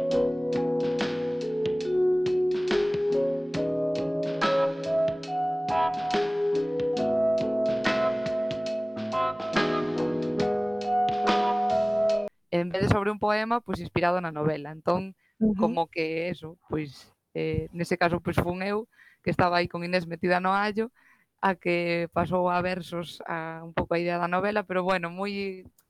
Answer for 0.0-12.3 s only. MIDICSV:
0, 0, Header, 1, 7, 480
1, 0, Start_track
1, 0, Key_signature, 4, "major"
1, 0, Tempo, 857143
1, 67, Time_signature, 4, 2, 24, 8
1, 6876, End_track
2, 0, Start_track
2, 0, Title_t, "Vibraphone"
2, 0, Program_c, 0, 11
2, 0, Note_on_c, 0, 73, 85
2, 75, Note_on_c, 0, 71, 86
2, 76, Note_off_c, 0, 73, 0
2, 798, Note_on_c, 0, 69, 78
2, 813, Note_off_c, 0, 71, 0
2, 1036, Note_on_c, 0, 66, 71
2, 1039, Note_off_c, 0, 69, 0
2, 1516, Note_on_c, 0, 68, 87
2, 1526, Note_off_c, 0, 66, 0
2, 1759, Note_off_c, 0, 68, 0
2, 1761, Note_on_c, 0, 73, 75
2, 1866, Note_off_c, 0, 73, 0
2, 1999, Note_on_c, 0, 75, 81
2, 2479, Note_on_c, 0, 73, 82
2, 2487, Note_off_c, 0, 75, 0
2, 2585, Note_off_c, 0, 73, 0
2, 2721, Note_on_c, 0, 76, 82
2, 2826, Note_off_c, 0, 76, 0
2, 2956, Note_on_c, 0, 78, 84
2, 3439, Note_on_c, 0, 68, 92
2, 3446, Note_off_c, 0, 78, 0
2, 3679, Note_on_c, 0, 71, 71
2, 3680, Note_off_c, 0, 68, 0
2, 3867, Note_off_c, 0, 71, 0
2, 3882, Note_on_c, 0, 78, 61
2, 3910, Note_off_c, 0, 78, 0
2, 3913, Note_on_c, 0, 76, 82
2, 5328, Note_off_c, 0, 76, 0
2, 6074, Note_on_c, 0, 78, 104
2, 6554, Note_on_c, 0, 76, 84
2, 6564, Note_off_c, 0, 78, 0
2, 6797, Note_on_c, 0, 75, 75
2, 6798, Note_off_c, 0, 76, 0
2, 6876, Note_off_c, 0, 75, 0
2, 6876, End_track
3, 0, Start_track
3, 0, Title_t, "Clean electric guitar"
3, 0, Program_c, 1, 27
3, 2473, Note_on_c, 1, 68, 78
3, 2476, Note_on_c, 1, 71, 81
3, 2479, Note_on_c, 1, 76, 81
3, 2591, Note_off_c, 1, 68, 0
3, 2593, Note_off_c, 1, 71, 0
3, 2594, Note_off_c, 1, 76, 0
3, 3192, Note_on_c, 1, 68, 58
3, 3197, Note_on_c, 1, 71, 73
3, 3201, Note_on_c, 1, 76, 71
3, 3284, Note_off_c, 1, 68, 0
3, 3287, Note_off_c, 1, 71, 0
3, 3289, Note_off_c, 1, 76, 0
3, 4398, Note_on_c, 1, 66, 81
3, 4402, Note_on_c, 1, 72, 82
3, 4406, Note_on_c, 1, 76, 84
3, 4514, Note_off_c, 1, 66, 0
3, 4516, Note_off_c, 1, 72, 0
3, 4518, Note_off_c, 1, 76, 0
3, 5110, Note_on_c, 1, 66, 55
3, 5114, Note_on_c, 1, 72, 61
3, 5117, Note_on_c, 1, 76, 65
3, 5204, Note_off_c, 1, 66, 0
3, 5206, Note_off_c, 1, 72, 0
3, 5207, Note_off_c, 1, 76, 0
3, 5353, Note_on_c, 1, 64, 79
3, 5357, Note_on_c, 1, 68, 90
3, 5360, Note_on_c, 1, 75, 87
3, 5471, Note_off_c, 1, 64, 0
3, 5473, Note_off_c, 1, 68, 0
3, 5475, Note_off_c, 1, 75, 0
3, 6310, Note_on_c, 1, 66, 75
3, 6315, Note_on_c, 1, 71, 79
3, 6319, Note_on_c, 1, 75, 86
3, 6430, Note_off_c, 1, 66, 0
3, 6433, Note_off_c, 1, 71, 0
3, 6435, Note_off_c, 1, 75, 0
3, 6876, End_track
4, 0, Start_track
4, 0, Title_t, "Tine electric piano"
4, 0, Program_c, 2, 4
4, 0, Control_c, 2, 64, 127
4, 0, Note_on_c, 2, 52, 55
4, 0, Note_on_c, 2, 59, 57
4, 0, Note_on_c, 2, 61, 52
4, 0, Note_on_c, 2, 66, 54
4, 0, Note_on_c, 2, 71, 59
4, 55, Note_off_c, 2, 52, 0
4, 55, Note_on_c, 2, 52, 62
4, 63, Note_off_c, 2, 59, 0
4, 63, Note_on_c, 2, 59, 64
4, 69, Note_off_c, 2, 61, 0
4, 69, Note_on_c, 2, 61, 63
4, 73, Note_off_c, 2, 66, 0
4, 73, Note_on_c, 2, 66, 62
4, 81, Note_off_c, 2, 71, 0
4, 81, Note_on_c, 2, 71, 75
4, 253, Note_off_c, 2, 52, 0
4, 257, Note_off_c, 2, 59, 0
4, 260, Note_off_c, 2, 61, 0
4, 262, Note_off_c, 2, 66, 0
4, 266, Note_off_c, 2, 71, 0
4, 298, Note_on_c, 2, 52, 66
4, 306, Note_on_c, 2, 59, 62
4, 311, Note_on_c, 2, 61, 59
4, 315, Note_on_c, 2, 66, 65
4, 321, Note_on_c, 2, 80, 70
4, 1026, Note_off_c, 2, 52, 0
4, 1030, Note_off_c, 2, 59, 0
4, 1033, Note_off_c, 2, 61, 0
4, 1035, Note_off_c, 2, 66, 0
4, 1038, Note_off_c, 2, 80, 0
4, 1736, Note_on_c, 2, 52, 60
4, 1744, Note_on_c, 2, 59, 55
4, 1749, Note_on_c, 2, 61, 53
4, 1753, Note_on_c, 2, 66, 56
4, 1761, Note_on_c, 2, 68, 60
4, 1934, Note_off_c, 2, 52, 0
4, 1938, Note_off_c, 2, 59, 0
4, 1940, Note_off_c, 2, 61, 0
4, 1942, Note_off_c, 2, 66, 0
4, 1946, Note_off_c, 2, 68, 0
4, 1981, Note_on_c, 2, 52, 66
4, 1985, Note_on_c, 2, 61, 66
4, 1992, Note_on_c, 2, 63, 60
4, 1993, Control_c, 2, 64, 0
4, 1999, Note_on_c, 2, 68, 63
4, 2006, Note_on_c, 2, 71, 69
4, 2103, Control_c, 2, 64, 127
4, 2176, Note_off_c, 2, 52, 0
4, 2178, Note_off_c, 2, 61, 0
4, 2182, Note_off_c, 2, 63, 0
4, 2185, Note_off_c, 2, 68, 0
4, 2189, Note_off_c, 2, 71, 0
4, 2221, Note_on_c, 2, 52, 68
4, 2226, Note_on_c, 2, 61, 57
4, 2234, Note_on_c, 2, 51, 59
4, 2240, Note_on_c, 2, 68, 67
4, 2244, Note_on_c, 2, 73, 71
4, 2948, Note_off_c, 2, 52, 0
4, 2951, Note_off_c, 2, 61, 0
4, 2954, Note_off_c, 2, 51, 0
4, 2958, Note_off_c, 2, 68, 0
4, 2960, Note_off_c, 2, 73, 0
4, 3656, Note_on_c, 2, 52, 60
4, 3662, Note_on_c, 2, 61, 61
4, 3667, Note_on_c, 2, 63, 61
4, 3674, Note_on_c, 2, 68, 60
4, 3680, Note_on_c, 2, 71, 70
4, 3854, Note_off_c, 2, 52, 0
4, 3856, Note_off_c, 2, 61, 0
4, 3859, Note_off_c, 2, 63, 0
4, 3863, Note_off_c, 2, 68, 0
4, 3866, Note_off_c, 2, 71, 0
4, 3893, Note_on_c, 2, 45, 69
4, 3899, Note_on_c, 2, 57, 64
4, 3906, Note_on_c, 2, 60, 64
4, 3910, Note_on_c, 2, 66, 63
4, 3912, Control_c, 2, 64, 0
4, 3919, Note_on_c, 2, 71, 74
4, 4024, Control_c, 2, 64, 127
4, 4092, Note_off_c, 2, 45, 0
4, 4095, Note_off_c, 2, 57, 0
4, 4099, Note_off_c, 2, 60, 0
4, 4101, Note_off_c, 2, 66, 0
4, 4105, Note_off_c, 2, 71, 0
4, 4139, Note_on_c, 2, 45, 65
4, 4146, Note_on_c, 2, 57, 60
4, 4151, Note_on_c, 2, 60, 62
4, 4155, Note_on_c, 2, 66, 57
4, 4163, Note_on_c, 2, 69, 73
4, 4867, Note_off_c, 2, 45, 0
4, 4870, Note_off_c, 2, 57, 0
4, 4873, Note_off_c, 2, 60, 0
4, 4875, Note_off_c, 2, 66, 0
4, 4879, Note_off_c, 2, 69, 0
4, 5337, Note_on_c, 2, 52, 87
4, 5344, Note_on_c, 2, 59, 77
4, 5350, Note_on_c, 2, 63, 88
4, 5353, Control_c, 2, 64, 0
4, 5356, Note_on_c, 2, 66, 84
4, 5361, Note_on_c, 2, 68, 98
4, 5457, Control_c, 2, 64, 127
4, 5543, Note_off_c, 2, 52, 0
4, 5547, Note_off_c, 2, 59, 0
4, 5549, Note_off_c, 2, 63, 0
4, 5553, Note_off_c, 2, 66, 0
4, 5555, Note_off_c, 2, 68, 0
4, 5573, Note_on_c, 2, 52, 69
4, 5579, Note_on_c, 2, 59, 65
4, 5586, Note_on_c, 2, 63, 68
4, 5593, Note_on_c, 2, 66, 58
4, 5596, Note_on_c, 2, 71, 82
4, 5772, Note_off_c, 2, 52, 0
4, 5775, Note_off_c, 2, 59, 0
4, 5779, Note_off_c, 2, 63, 0
4, 5782, Note_off_c, 2, 66, 0
4, 5784, Note_off_c, 2, 71, 0
4, 5810, Note_on_c, 2, 56, 82
4, 5816, Note_on_c, 2, 68, 72
4, 5823, Note_on_c, 2, 71, 74
4, 5828, Note_on_c, 2, 75, 74
4, 5834, Control_c, 2, 64, 0
4, 5835, Note_on_c, 2, 78, 90
4, 5939, Control_c, 2, 64, 127
4, 6203, Note_off_c, 2, 56, 0
4, 6206, Note_off_c, 2, 68, 0
4, 6209, Note_off_c, 2, 71, 0
4, 6212, Note_off_c, 2, 75, 0
4, 6216, Note_off_c, 2, 78, 0
4, 6295, Note_on_c, 2, 56, 68
4, 6300, Note_on_c, 2, 68, 65
4, 6307, Note_on_c, 2, 71, 60
4, 6321, Note_on_c, 2, 78, 80
4, 6876, Note_off_c, 2, 56, 0
4, 6876, Note_off_c, 2, 68, 0
4, 6876, Note_off_c, 2, 71, 0
4, 6876, Note_off_c, 2, 78, 0
4, 6876, End_track
5, 0, Start_track
5, 0, Title_t, "Fingered electric bass"
5, 0, Program_c, 3, 33
5, 83, Note_on_c, 3, 28, 93
5, 274, Note_off_c, 3, 28, 0
5, 463, Note_on_c, 3, 32, 73
5, 537, Note_off_c, 3, 32, 0
5, 562, Note_on_c, 3, 32, 80
5, 753, Note_off_c, 3, 32, 0
5, 934, Note_on_c, 3, 30, 81
5, 1012, Note_off_c, 3, 30, 0
5, 1272, Note_on_c, 3, 28, 86
5, 1585, Note_off_c, 3, 28, 0
5, 1993, Note_on_c, 3, 28, 93
5, 2385, Note_off_c, 3, 28, 0
5, 2720, Note_on_c, 3, 30, 70
5, 2912, Note_off_c, 3, 30, 0
5, 3190, Note_on_c, 3, 28, 87
5, 3504, Note_off_c, 3, 28, 0
5, 3921, Note_on_c, 3, 33, 91
5, 4113, Note_off_c, 3, 33, 0
5, 4303, Note_on_c, 3, 36, 82
5, 4377, Note_off_c, 3, 36, 0
5, 4399, Note_on_c, 3, 36, 85
5, 4591, Note_off_c, 3, 36, 0
5, 4771, Note_on_c, 3, 33, 79
5, 4850, Note_off_c, 3, 33, 0
5, 5021, Note_on_c, 3, 45, 79
5, 5096, Note_off_c, 3, 45, 0
5, 5118, Note_on_c, 3, 33, 91
5, 5231, Note_off_c, 3, 33, 0
5, 5259, Note_on_c, 3, 33, 76
5, 5335, Note_off_c, 3, 33, 0
5, 5355, Note_on_c, 3, 28, 91
5, 5469, Note_off_c, 3, 28, 0
5, 5499, Note_on_c, 3, 32, 74
5, 5575, Note_off_c, 3, 32, 0
5, 5597, Note_on_c, 3, 31, 83
5, 5790, Note_off_c, 3, 31, 0
5, 5832, Note_on_c, 3, 32, 85
5, 6224, Note_off_c, 3, 32, 0
5, 6557, Note_on_c, 3, 35, 83
5, 6750, Note_off_c, 3, 35, 0
5, 6876, End_track
6, 0, Start_track
6, 0, Title_t, "Muted fingered electric bass strokes"
6, 1185, Note_on_c, 9, 29, 44
6, 1241, Note_off_c, 9, 29, 0
6, 6876, End_track
7, 0, Start_track
7, 0, Title_t, "Drums"
7, 63, Note_on_c, 9, 42, 85
7, 119, Note_off_c, 9, 42, 0
7, 295, Note_on_c, 9, 42, 56
7, 312, Note_on_c, 9, 36, 86
7, 351, Note_off_c, 9, 42, 0
7, 368, Note_off_c, 9, 36, 0
7, 450, Note_on_c, 9, 42, 32
7, 465, Note_on_c, 9, 38, 29
7, 506, Note_off_c, 9, 42, 0
7, 521, Note_off_c, 9, 38, 0
7, 553, Note_on_c, 9, 42, 73
7, 564, Note_on_c, 9, 38, 95
7, 609, Note_off_c, 9, 42, 0
7, 620, Note_off_c, 9, 38, 0
7, 790, Note_on_c, 9, 42, 66
7, 846, Note_off_c, 9, 42, 0
7, 927, Note_on_c, 9, 36, 83
7, 983, Note_off_c, 9, 36, 0
7, 1011, Note_on_c, 9, 42, 74
7, 1067, Note_off_c, 9, 42, 0
7, 1266, Note_on_c, 9, 36, 82
7, 1268, Note_on_c, 9, 42, 57
7, 1322, Note_off_c, 9, 36, 0
7, 1324, Note_off_c, 9, 42, 0
7, 1407, Note_on_c, 9, 42, 31
7, 1425, Note_on_c, 9, 38, 36
7, 1463, Note_off_c, 9, 42, 0
7, 1481, Note_off_c, 9, 38, 0
7, 1499, Note_on_c, 9, 42, 72
7, 1517, Note_on_c, 9, 38, 105
7, 1555, Note_off_c, 9, 42, 0
7, 1573, Note_off_c, 9, 38, 0
7, 1646, Note_on_c, 9, 36, 99
7, 1702, Note_off_c, 9, 36, 0
7, 1749, Note_on_c, 9, 42, 51
7, 1805, Note_off_c, 9, 42, 0
7, 1982, Note_on_c, 9, 42, 84
7, 1986, Note_on_c, 9, 36, 111
7, 2038, Note_off_c, 9, 42, 0
7, 2042, Note_off_c, 9, 36, 0
7, 2214, Note_on_c, 9, 42, 60
7, 2231, Note_on_c, 9, 36, 88
7, 2270, Note_off_c, 9, 42, 0
7, 2287, Note_off_c, 9, 36, 0
7, 2369, Note_on_c, 9, 42, 35
7, 2385, Note_on_c, 9, 38, 30
7, 2425, Note_off_c, 9, 42, 0
7, 2441, Note_off_c, 9, 38, 0
7, 2472, Note_on_c, 9, 42, 73
7, 2483, Note_on_c, 9, 38, 98
7, 2528, Note_off_c, 9, 42, 0
7, 2539, Note_off_c, 9, 38, 0
7, 2708, Note_on_c, 9, 42, 66
7, 2764, Note_off_c, 9, 42, 0
7, 2846, Note_on_c, 9, 36, 79
7, 2902, Note_off_c, 9, 36, 0
7, 2931, Note_on_c, 9, 42, 71
7, 2987, Note_off_c, 9, 42, 0
7, 3184, Note_on_c, 9, 36, 85
7, 3186, Note_on_c, 9, 42, 65
7, 3240, Note_off_c, 9, 36, 0
7, 3242, Note_off_c, 9, 42, 0
7, 3326, Note_on_c, 9, 42, 33
7, 3343, Note_on_c, 9, 38, 34
7, 3382, Note_off_c, 9, 42, 0
7, 3399, Note_off_c, 9, 38, 0
7, 3419, Note_on_c, 9, 42, 80
7, 3437, Note_on_c, 9, 38, 95
7, 3475, Note_off_c, 9, 42, 0
7, 3493, Note_off_c, 9, 38, 0
7, 3669, Note_on_c, 9, 42, 52
7, 3725, Note_off_c, 9, 42, 0
7, 3806, Note_on_c, 9, 36, 74
7, 3862, Note_off_c, 9, 36, 0
7, 3902, Note_on_c, 9, 42, 86
7, 3958, Note_off_c, 9, 42, 0
7, 4132, Note_on_c, 9, 42, 63
7, 4149, Note_on_c, 9, 36, 88
7, 4188, Note_off_c, 9, 42, 0
7, 4205, Note_off_c, 9, 36, 0
7, 4288, Note_on_c, 9, 42, 35
7, 4304, Note_on_c, 9, 38, 30
7, 4344, Note_off_c, 9, 42, 0
7, 4360, Note_off_c, 9, 38, 0
7, 4392, Note_on_c, 9, 42, 77
7, 4403, Note_on_c, 9, 38, 114
7, 4448, Note_off_c, 9, 42, 0
7, 4459, Note_off_c, 9, 38, 0
7, 4625, Note_on_c, 9, 36, 95
7, 4628, Note_on_c, 9, 42, 63
7, 4681, Note_off_c, 9, 36, 0
7, 4684, Note_off_c, 9, 42, 0
7, 4765, Note_on_c, 9, 36, 84
7, 4768, Note_on_c, 9, 42, 36
7, 4821, Note_off_c, 9, 36, 0
7, 4824, Note_off_c, 9, 42, 0
7, 4851, Note_on_c, 9, 42, 74
7, 4907, Note_off_c, 9, 42, 0
7, 5024, Note_on_c, 9, 38, 29
7, 5080, Note_off_c, 9, 38, 0
7, 5106, Note_on_c, 9, 42, 61
7, 5162, Note_off_c, 9, 42, 0
7, 5263, Note_on_c, 9, 38, 34
7, 5319, Note_off_c, 9, 38, 0
7, 5338, Note_on_c, 9, 42, 78
7, 5357, Note_on_c, 9, 38, 106
7, 5394, Note_off_c, 9, 42, 0
7, 5413, Note_off_c, 9, 38, 0
7, 5588, Note_on_c, 9, 42, 51
7, 5644, Note_off_c, 9, 42, 0
7, 5726, Note_on_c, 9, 42, 32
7, 5782, Note_off_c, 9, 42, 0
7, 5822, Note_on_c, 9, 42, 92
7, 5824, Note_on_c, 9, 36, 117
7, 5878, Note_off_c, 9, 42, 0
7, 5880, Note_off_c, 9, 36, 0
7, 6055, Note_on_c, 9, 42, 58
7, 6111, Note_off_c, 9, 42, 0
7, 6208, Note_on_c, 9, 36, 84
7, 6224, Note_on_c, 9, 38, 33
7, 6264, Note_off_c, 9, 36, 0
7, 6280, Note_off_c, 9, 38, 0
7, 6311, Note_on_c, 9, 42, 80
7, 6322, Note_on_c, 9, 38, 107
7, 6367, Note_off_c, 9, 42, 0
7, 6378, Note_off_c, 9, 38, 0
7, 6550, Note_on_c, 9, 46, 48
7, 6606, Note_off_c, 9, 46, 0
7, 6773, Note_on_c, 9, 42, 82
7, 6829, Note_off_c, 9, 42, 0
7, 6876, End_track
0, 0, End_of_file